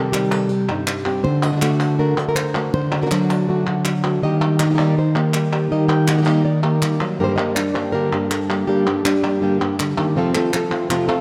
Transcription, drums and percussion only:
0.14 clap
0.32 clap
0.69 clap
0.87 clap
1.05 clap
1.43 clap
1.62 clap
1.80 clap
2.36 clap
2.55 clap
3.11 clap
3.30 clap
3.85 clap
4.04 clap
4.42 clap
4.59 clap
5.15 clap
5.34 clap
5.53 clap
6.08 clap
6.26 clap
6.63 clap
6.82 clap
7.00 clap
7.56 clap
7.76 clap
8.31 clap
8.50 clap
9.05 clap
9.24 clap
9.61 clap
9.79 clap
9.98 clap
10.35 clap
10.53 clap
10.72 clap
10.90 clap
11.09 clap

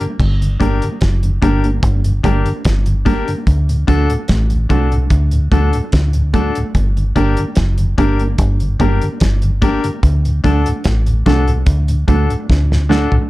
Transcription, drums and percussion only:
0.01 closed hi-hat
0.20 kick, crash
0.42 closed hi-hat
0.61 kick, closed hi-hat
0.82 closed hi-hat
1.01 kick, snare, closed hi-hat
1.23 closed hi-hat
1.42 kick, closed hi-hat
1.64 closed hi-hat
1.83 kick, closed hi-hat
2.04 closed hi-hat
2.24 kick, closed hi-hat
2.46 closed hi-hat
2.65 kick, snare, closed hi-hat
2.86 closed hi-hat
3.06 kick, closed hi-hat
3.28 closed hi-hat
3.47 kick, closed hi-hat
3.69 closed hi-hat
3.88 kick, closed hi-hat
4.10 closed hi-hat
4.28 kick, snare, closed hi-hat
4.50 closed hi-hat
4.70 kick, closed hi-hat
4.92 closed hi-hat
5.10 kick, closed hi-hat
5.31 closed hi-hat
5.52 kick, closed hi-hat
5.73 closed hi-hat
5.92 kick, snare, closed hi-hat
6.13 closed hi-hat
6.34 kick, closed hi-hat
6.55 closed hi-hat
6.75 kick, closed hi-hat
6.97 closed hi-hat
7.16 kick, closed hi-hat
7.37 closed hi-hat
7.55 kick, snare, closed hi-hat
7.78 closed hi-hat
7.98 kick, closed hi-hat
8.19 closed hi-hat
8.38 kick, closed hi-hat
8.60 closed hi-hat
8.80 kick, closed hi-hat
9.02 closed hi-hat
9.20 kick, snare, closed hi-hat
9.42 closed hi-hat
9.62 kick, closed hi-hat
9.84 closed hi-hat
10.03 kick, closed hi-hat
10.25 closed hi-hat
10.44 kick, closed hi-hat
10.66 closed hi-hat
10.84 kick, snare, closed hi-hat
11.06 closed hi-hat
11.26 kick, snare, closed hi-hat
11.48 closed hi-hat
11.66 kick, closed hi-hat
11.88 closed hi-hat
12.08 kick, closed hi-hat
12.30 closed hi-hat
12.50 kick, snare
12.72 snare
12.91 snare
13.12 floor tom

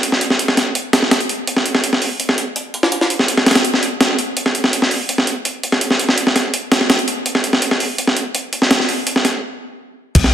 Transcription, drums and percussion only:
0.03 closed hi-hat
0.12 snare
0.21 closed hi-hat
0.30 snare
0.39 closed hi-hat
0.48 snare
0.57 snare, closed hi-hat
0.75 closed hi-hat
0.93 snare, closed hi-hat
1.02 snare
1.11 snare, closed hi-hat
1.20 closed hi-hat
1.29 closed hi-hat
1.47 closed hi-hat
1.57 snare
1.66 closed hi-hat
1.75 snare
1.84 closed hi-hat
1.93 snare
2.02 open hi-hat
2.20 closed hi-hat
2.29 snare
2.38 closed hi-hat
2.56 closed hi-hat
2.74 closed hi-hat
2.83 snare
2.92 closed hi-hat
3.01 snare
3.10 closed hi-hat
3.19 snare
3.28 closed hi-hat
3.37 snare
3.46 snare, closed hi-hat
3.51 snare, closed hi-hat
3.55 snare, closed hi-hat
3.65 closed hi-hat
3.74 snare
3.83 closed hi-hat
4.01 snare, closed hi-hat
4.19 closed hi-hat
4.37 closed hi-hat
4.46 snare
4.55 closed hi-hat
4.64 snare
4.73 closed hi-hat
4.82 snare
4.91 open hi-hat
5.09 closed hi-hat
5.18 snare
5.27 closed hi-hat
5.45 closed hi-hat
5.63 closed hi-hat
5.72 snare
5.81 closed hi-hat
5.91 snare
5.99 closed hi-hat
6.09 snare
6.18 closed hi-hat
6.27 snare
6.36 snare, closed hi-hat
6.54 closed hi-hat
6.72 snare, closed hi-hat
6.81 snare
6.90 snare, closed hi-hat
6.99 closed hi-hat
7.08 closed hi-hat
7.26 closed hi-hat
7.35 snare
7.44 closed hi-hat
7.53 snare
7.62 closed hi-hat
7.71 snare
7.80 open hi-hat
7.98 closed hi-hat
8.07 snare
8.16 closed hi-hat
8.35 closed hi-hat
8.53 closed hi-hat
8.62 snare
8.71 snare, closed hi-hat
8.80 snare
8.89 open hi-hat
9.07 closed hi-hat
9.16 snare
9.25 snare, closed hi-hat
10.15 kick, closed hi-hat, crash
10.24 snare

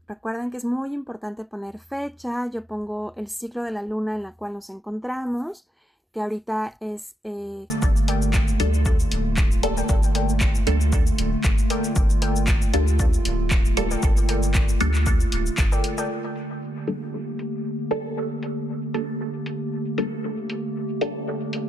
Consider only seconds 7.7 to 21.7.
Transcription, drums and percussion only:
7.70 cabasa
7.82 kick, cabasa
7.96 cabasa
8.08 closed hi-hat
8.22 cabasa
8.34 kick, clap, cabasa
8.48 cabasa
8.60 closed hi-hat
8.74 cabasa
8.86 kick, cabasa
9.00 cabasa
9.12 closed hi-hat
9.37 kick, clap, cabasa
9.51 cabasa
9.63 closed hi-hat
9.77 cabasa
9.89 kick, cabasa
10.03 cabasa
10.15 closed hi-hat
10.29 cabasa
10.41 kick, clap, cabasa
10.55 cabasa
10.67 closed hi-hat
10.81 cabasa
10.93 kick, cabasa
11.07 cabasa
11.18 closed hi-hat
11.44 kick, clap, cabasa
11.58 cabasa
11.70 closed hi-hat
11.84 cabasa
11.96 kick, cabasa
12.10 cabasa
12.22 closed hi-hat
12.36 cabasa
12.48 kick, clap, cabasa
12.62 cabasa
12.74 closed hi-hat
12.88 cabasa
12.99 kick, cabasa
13.13 cabasa
13.25 closed hi-hat
13.51 kick, clap, cabasa
13.65 cabasa
13.77 closed hi-hat
13.91 cabasa
14.03 kick, cabasa
14.17 cabasa
14.29 closed hi-hat
14.43 cabasa
14.55 kick, clap, cabasa
14.69 cabasa
14.81 closed hi-hat
14.94 clap, cabasa
15.06 kick, cabasa
15.20 cabasa
15.32 closed hi-hat
15.46 cabasa
15.58 kick, clap, cabasa
15.72 cabasa
15.84 closed hi-hat
15.98 cabasa
16.36 closed hi-hat
16.87 closed hi-hat
17.39 closed hi-hat
17.91 closed hi-hat
18.43 closed hi-hat
18.94 closed hi-hat
19.46 closed hi-hat
19.98 closed hi-hat
20.50 closed hi-hat
21.01 closed hi-hat
21.53 closed hi-hat

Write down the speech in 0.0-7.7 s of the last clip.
Recuerden que es muy importante poner fecha. Yo pongo el ciclo de la luna en la cual nos encontramos, que ahorita es eh,